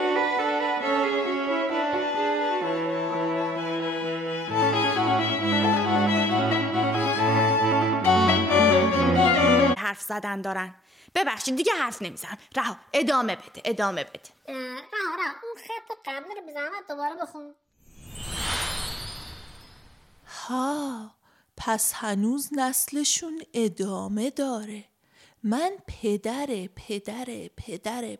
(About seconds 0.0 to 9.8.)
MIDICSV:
0, 0, Header, 1, 5, 480
1, 0, Start_track
1, 0, Key_signature, 3, "major"
1, 0, Tempo, 443787
1, 887, Time_signature, 4, 2, 24, 8
1, 2341, Tempo, 465839
1, 5221, Tempo, 441176
1, 10443, End_track
2, 0, Start_track
2, 0, Title_t, "Violin"
2, 0, Program_c, 0, 40
2, 0, Note_on_c, 0, 78, 40
2, 182, Note_off_c, 0, 78, 0
2, 187, Note_on_c, 0, 78, 41
2, 646, Note_off_c, 0, 78, 0
2, 650, Note_on_c, 0, 78, 39
2, 878, Note_off_c, 0, 78, 0
2, 884, Note_on_c, 0, 76, 37
2, 1119, Note_off_c, 0, 76, 0
2, 1129, Note_on_c, 0, 76, 35
2, 1599, Note_off_c, 0, 76, 0
2, 1607, Note_on_c, 0, 76, 35
2, 1845, Note_off_c, 0, 76, 0
2, 1852, Note_on_c, 0, 81, 33
2, 2090, Note_off_c, 0, 81, 0
2, 2104, Note_on_c, 0, 81, 38
2, 2576, Note_off_c, 0, 81, 0
2, 2597, Note_on_c, 0, 81, 35
2, 2817, Note_off_c, 0, 81, 0
2, 2823, Note_on_c, 0, 81, 32
2, 3064, Note_off_c, 0, 81, 0
2, 3083, Note_on_c, 0, 81, 32
2, 3551, Note_off_c, 0, 81, 0
2, 3556, Note_on_c, 0, 81, 32
2, 3791, Note_off_c, 0, 81, 0
2, 3799, Note_on_c, 0, 80, 31
2, 4032, Note_off_c, 0, 80, 0
2, 4045, Note_on_c, 0, 80, 32
2, 4510, Note_off_c, 0, 80, 0
2, 4529, Note_on_c, 0, 80, 42
2, 4755, Note_off_c, 0, 80, 0
2, 4763, Note_on_c, 0, 81, 78
2, 4976, Note_off_c, 0, 81, 0
2, 4999, Note_on_c, 0, 80, 68
2, 5229, Note_on_c, 0, 78, 74
2, 5245, Note_off_c, 0, 80, 0
2, 5468, Note_off_c, 0, 78, 0
2, 5486, Note_on_c, 0, 76, 59
2, 5712, Note_off_c, 0, 76, 0
2, 5732, Note_on_c, 0, 76, 67
2, 5958, Note_on_c, 0, 81, 78
2, 5974, Note_off_c, 0, 76, 0
2, 6098, Note_on_c, 0, 80, 55
2, 6114, Note_off_c, 0, 81, 0
2, 6203, Note_off_c, 0, 80, 0
2, 6210, Note_on_c, 0, 78, 70
2, 6434, Note_off_c, 0, 78, 0
2, 6445, Note_on_c, 0, 76, 66
2, 6672, Note_off_c, 0, 76, 0
2, 6680, Note_on_c, 0, 78, 80
2, 6767, Note_off_c, 0, 78, 0
2, 6912, Note_on_c, 0, 76, 67
2, 6999, Note_off_c, 0, 76, 0
2, 7158, Note_on_c, 0, 78, 67
2, 7379, Note_off_c, 0, 78, 0
2, 7385, Note_on_c, 0, 80, 68
2, 7642, Note_on_c, 0, 81, 74
2, 7658, Note_off_c, 0, 80, 0
2, 8352, Note_off_c, 0, 81, 0
2, 8578, Note_on_c, 0, 78, 93
2, 8665, Note_off_c, 0, 78, 0
2, 8837, Note_on_c, 0, 76, 78
2, 8924, Note_off_c, 0, 76, 0
2, 9069, Note_on_c, 0, 74, 89
2, 9314, Note_on_c, 0, 73, 80
2, 9330, Note_off_c, 0, 74, 0
2, 9523, Note_off_c, 0, 73, 0
2, 9530, Note_on_c, 0, 73, 84
2, 9617, Note_off_c, 0, 73, 0
2, 9783, Note_on_c, 0, 78, 90
2, 9889, Note_on_c, 0, 77, 77
2, 9905, Note_off_c, 0, 78, 0
2, 10020, Note_on_c, 0, 74, 90
2, 10036, Note_off_c, 0, 77, 0
2, 10272, Note_on_c, 0, 73, 83
2, 10289, Note_off_c, 0, 74, 0
2, 10443, Note_off_c, 0, 73, 0
2, 10443, End_track
3, 0, Start_track
3, 0, Title_t, "Violin"
3, 0, Program_c, 1, 40
3, 0, Note_on_c, 1, 71, 34
3, 177, Note_off_c, 1, 71, 0
3, 184, Note_on_c, 1, 71, 45
3, 645, Note_off_c, 1, 71, 0
3, 654, Note_on_c, 1, 71, 42
3, 884, Note_off_c, 1, 71, 0
3, 897, Note_on_c, 1, 73, 43
3, 1121, Note_off_c, 1, 73, 0
3, 1127, Note_on_c, 1, 73, 37
3, 1598, Note_off_c, 1, 73, 0
3, 1607, Note_on_c, 1, 73, 40
3, 1842, Note_off_c, 1, 73, 0
3, 1848, Note_on_c, 1, 71, 32
3, 2084, Note_off_c, 1, 71, 0
3, 2091, Note_on_c, 1, 71, 36
3, 2570, Note_off_c, 1, 71, 0
3, 2583, Note_on_c, 1, 71, 33
3, 2817, Note_off_c, 1, 71, 0
3, 2823, Note_on_c, 1, 73, 35
3, 3055, Note_off_c, 1, 73, 0
3, 3061, Note_on_c, 1, 73, 34
3, 3540, Note_off_c, 1, 73, 0
3, 3555, Note_on_c, 1, 73, 33
3, 3790, Note_off_c, 1, 73, 0
3, 3797, Note_on_c, 1, 71, 30
3, 4028, Note_off_c, 1, 71, 0
3, 4034, Note_on_c, 1, 71, 37
3, 4504, Note_off_c, 1, 71, 0
3, 4514, Note_on_c, 1, 71, 40
3, 4747, Note_off_c, 1, 71, 0
3, 4758, Note_on_c, 1, 69, 66
3, 4984, Note_on_c, 1, 68, 58
3, 5000, Note_off_c, 1, 69, 0
3, 5218, Note_on_c, 1, 66, 61
3, 5235, Note_off_c, 1, 68, 0
3, 5468, Note_on_c, 1, 64, 58
3, 5484, Note_off_c, 1, 66, 0
3, 5696, Note_off_c, 1, 64, 0
3, 5703, Note_on_c, 1, 64, 60
3, 5941, Note_off_c, 1, 64, 0
3, 5947, Note_on_c, 1, 69, 63
3, 5995, Note_off_c, 1, 69, 0
3, 6066, Note_on_c, 1, 68, 53
3, 6185, Note_on_c, 1, 66, 63
3, 6201, Note_off_c, 1, 68, 0
3, 6433, Note_on_c, 1, 64, 60
3, 6449, Note_off_c, 1, 66, 0
3, 6668, Note_on_c, 1, 66, 62
3, 6685, Note_off_c, 1, 64, 0
3, 6911, Note_on_c, 1, 64, 55
3, 6928, Note_off_c, 1, 66, 0
3, 7145, Note_off_c, 1, 64, 0
3, 7152, Note_on_c, 1, 66, 61
3, 7239, Note_off_c, 1, 66, 0
3, 7385, Note_on_c, 1, 68, 65
3, 7621, Note_off_c, 1, 68, 0
3, 7631, Note_on_c, 1, 69, 64
3, 8332, Note_off_c, 1, 69, 0
3, 8585, Note_on_c, 1, 66, 79
3, 8831, Note_on_c, 1, 64, 69
3, 8848, Note_off_c, 1, 66, 0
3, 9058, Note_off_c, 1, 64, 0
3, 9064, Note_on_c, 1, 62, 76
3, 9304, Note_on_c, 1, 61, 69
3, 9320, Note_off_c, 1, 62, 0
3, 9536, Note_off_c, 1, 61, 0
3, 9542, Note_on_c, 1, 61, 79
3, 9777, Note_off_c, 1, 61, 0
3, 9802, Note_on_c, 1, 66, 76
3, 9915, Note_on_c, 1, 65, 58
3, 9931, Note_off_c, 1, 66, 0
3, 10026, Note_on_c, 1, 62, 79
3, 10042, Note_off_c, 1, 65, 0
3, 10263, Note_off_c, 1, 62, 0
3, 10268, Note_on_c, 1, 61, 68
3, 10443, Note_off_c, 1, 61, 0
3, 10443, End_track
4, 0, Start_track
4, 0, Title_t, "Cello"
4, 0, Program_c, 2, 42
4, 0, Note_on_c, 2, 66, 72
4, 174, Note_on_c, 2, 71, 66
4, 190, Note_off_c, 2, 66, 0
4, 414, Note_on_c, 2, 69, 60
4, 430, Note_off_c, 2, 71, 0
4, 648, Note_on_c, 2, 71, 58
4, 665, Note_off_c, 2, 69, 0
4, 883, Note_off_c, 2, 71, 0
4, 889, Note_on_c, 2, 69, 69
4, 1121, Note_on_c, 2, 68, 57
4, 1138, Note_off_c, 2, 69, 0
4, 1354, Note_off_c, 2, 68, 0
4, 1361, Note_on_c, 2, 66, 51
4, 1447, Note_off_c, 2, 66, 0
4, 1602, Note_on_c, 2, 64, 45
4, 1838, Note_off_c, 2, 64, 0
4, 1845, Note_on_c, 2, 64, 62
4, 1931, Note_off_c, 2, 64, 0
4, 2089, Note_on_c, 2, 66, 51
4, 2176, Note_off_c, 2, 66, 0
4, 2332, Note_on_c, 2, 68, 47
4, 2691, Note_off_c, 2, 68, 0
4, 2700, Note_on_c, 2, 66, 48
4, 2820, Note_on_c, 2, 64, 44
4, 2836, Note_off_c, 2, 66, 0
4, 4511, Note_off_c, 2, 64, 0
4, 4746, Note_on_c, 2, 45, 54
4, 5162, Note_off_c, 2, 45, 0
4, 5211, Note_on_c, 2, 45, 46
4, 5643, Note_off_c, 2, 45, 0
4, 5700, Note_on_c, 2, 44, 59
4, 6128, Note_off_c, 2, 44, 0
4, 6178, Note_on_c, 2, 44, 53
4, 6606, Note_off_c, 2, 44, 0
4, 6664, Note_on_c, 2, 45, 61
4, 7090, Note_off_c, 2, 45, 0
4, 7145, Note_on_c, 2, 45, 54
4, 7569, Note_off_c, 2, 45, 0
4, 7624, Note_on_c, 2, 45, 72
4, 8047, Note_off_c, 2, 45, 0
4, 8100, Note_on_c, 2, 45, 53
4, 8524, Note_off_c, 2, 45, 0
4, 8576, Note_on_c, 2, 42, 70
4, 9001, Note_off_c, 2, 42, 0
4, 9054, Note_on_c, 2, 42, 60
4, 9482, Note_off_c, 2, 42, 0
4, 9540, Note_on_c, 2, 41, 79
4, 9964, Note_off_c, 2, 41, 0
4, 10022, Note_on_c, 2, 41, 65
4, 10443, Note_off_c, 2, 41, 0
4, 10443, End_track
5, 0, Start_track
5, 0, Title_t, "Viola"
5, 0, Program_c, 3, 41
5, 0, Note_on_c, 3, 62, 54
5, 363, Note_off_c, 3, 62, 0
5, 421, Note_on_c, 3, 62, 49
5, 834, Note_off_c, 3, 62, 0
5, 898, Note_on_c, 3, 61, 50
5, 1314, Note_off_c, 3, 61, 0
5, 1365, Note_on_c, 3, 61, 49
5, 1791, Note_off_c, 3, 61, 0
5, 1852, Note_on_c, 3, 62, 50
5, 2283, Note_off_c, 3, 62, 0
5, 2338, Note_on_c, 3, 62, 42
5, 2766, Note_off_c, 3, 62, 0
5, 2828, Note_on_c, 3, 52, 45
5, 3257, Note_off_c, 3, 52, 0
5, 3321, Note_on_c, 3, 52, 41
5, 3741, Note_off_c, 3, 52, 0
5, 3801, Note_on_c, 3, 52, 45
5, 4221, Note_off_c, 3, 52, 0
5, 4275, Note_on_c, 3, 52, 41
5, 4697, Note_off_c, 3, 52, 0
5, 4748, Note_on_c, 3, 64, 43
5, 4869, Note_on_c, 3, 61, 43
5, 4885, Note_off_c, 3, 64, 0
5, 4982, Note_on_c, 3, 64, 43
5, 4997, Note_off_c, 3, 61, 0
5, 5100, Note_on_c, 3, 61, 38
5, 5115, Note_off_c, 3, 64, 0
5, 5209, Note_off_c, 3, 61, 0
5, 5215, Note_on_c, 3, 64, 45
5, 5343, Note_on_c, 3, 61, 42
5, 5359, Note_off_c, 3, 64, 0
5, 5467, Note_on_c, 3, 64, 45
5, 5484, Note_off_c, 3, 61, 0
5, 5587, Note_on_c, 3, 61, 37
5, 5603, Note_off_c, 3, 64, 0
5, 5702, Note_off_c, 3, 61, 0
5, 5709, Note_on_c, 3, 64, 46
5, 5827, Note_on_c, 3, 62, 41
5, 5844, Note_off_c, 3, 64, 0
5, 5945, Note_on_c, 3, 64, 43
5, 5961, Note_off_c, 3, 62, 0
5, 6054, Note_on_c, 3, 62, 38
5, 6071, Note_off_c, 3, 64, 0
5, 6176, Note_off_c, 3, 62, 0
5, 6183, Note_on_c, 3, 64, 44
5, 6301, Note_on_c, 3, 62, 47
5, 6318, Note_off_c, 3, 64, 0
5, 6424, Note_on_c, 3, 64, 44
5, 6440, Note_off_c, 3, 62, 0
5, 6535, Note_on_c, 3, 62, 45
5, 6551, Note_off_c, 3, 64, 0
5, 6649, Note_off_c, 3, 62, 0
5, 6656, Note_on_c, 3, 64, 51
5, 6777, Note_on_c, 3, 61, 46
5, 6793, Note_off_c, 3, 64, 0
5, 6897, Note_on_c, 3, 64, 46
5, 6914, Note_off_c, 3, 61, 0
5, 7021, Note_on_c, 3, 61, 43
5, 7037, Note_off_c, 3, 64, 0
5, 7133, Note_off_c, 3, 61, 0
5, 7140, Note_on_c, 3, 64, 48
5, 7256, Note_on_c, 3, 61, 48
5, 7272, Note_off_c, 3, 64, 0
5, 7380, Note_on_c, 3, 64, 48
5, 7396, Note_off_c, 3, 61, 0
5, 7499, Note_on_c, 3, 61, 40
5, 7516, Note_off_c, 3, 64, 0
5, 7612, Note_off_c, 3, 61, 0
5, 7618, Note_on_c, 3, 64, 44
5, 7743, Note_on_c, 3, 61, 49
5, 7760, Note_off_c, 3, 64, 0
5, 7866, Note_on_c, 3, 64, 47
5, 7882, Note_off_c, 3, 61, 0
5, 7982, Note_on_c, 3, 61, 46
5, 7998, Note_off_c, 3, 64, 0
5, 8095, Note_off_c, 3, 61, 0
5, 8101, Note_on_c, 3, 64, 48
5, 8220, Note_on_c, 3, 61, 51
5, 8236, Note_off_c, 3, 64, 0
5, 8334, Note_on_c, 3, 64, 44
5, 8350, Note_off_c, 3, 61, 0
5, 8453, Note_on_c, 3, 61, 48
5, 8469, Note_off_c, 3, 64, 0
5, 8560, Note_off_c, 3, 61, 0
5, 8566, Note_on_c, 3, 54, 53
5, 8698, Note_on_c, 3, 57, 53
5, 8714, Note_off_c, 3, 54, 0
5, 8823, Note_on_c, 3, 54, 49
5, 8839, Note_off_c, 3, 57, 0
5, 8936, Note_on_c, 3, 57, 48
5, 8952, Note_off_c, 3, 54, 0
5, 9047, Note_off_c, 3, 57, 0
5, 9054, Note_on_c, 3, 54, 55
5, 9172, Note_on_c, 3, 57, 55
5, 9189, Note_off_c, 3, 54, 0
5, 9290, Note_on_c, 3, 54, 61
5, 9306, Note_off_c, 3, 57, 0
5, 9408, Note_on_c, 3, 57, 45
5, 9425, Note_off_c, 3, 54, 0
5, 9530, Note_off_c, 3, 57, 0
5, 9536, Note_on_c, 3, 61, 56
5, 9644, Note_on_c, 3, 59, 52
5, 9660, Note_off_c, 3, 61, 0
5, 9771, Note_on_c, 3, 61, 52
5, 9787, Note_off_c, 3, 59, 0
5, 9892, Note_on_c, 3, 59, 55
5, 9908, Note_off_c, 3, 61, 0
5, 10006, Note_off_c, 3, 59, 0
5, 10013, Note_on_c, 3, 61, 57
5, 10135, Note_on_c, 3, 59, 63
5, 10152, Note_off_c, 3, 61, 0
5, 10257, Note_on_c, 3, 61, 57
5, 10273, Note_off_c, 3, 59, 0
5, 10372, Note_on_c, 3, 59, 59
5, 10389, Note_off_c, 3, 61, 0
5, 10443, Note_off_c, 3, 59, 0
5, 10443, End_track
0, 0, End_of_file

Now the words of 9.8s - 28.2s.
حرف زدن دارن. ببخشید دیگه حرف نمی‌زنم. رها ادامه بده ادامه بده. رها رها اون خط قبلی رو بزنم دوباره بخون. ها پس هنوز نسلشون ادامه داره. من پدر پدر پدر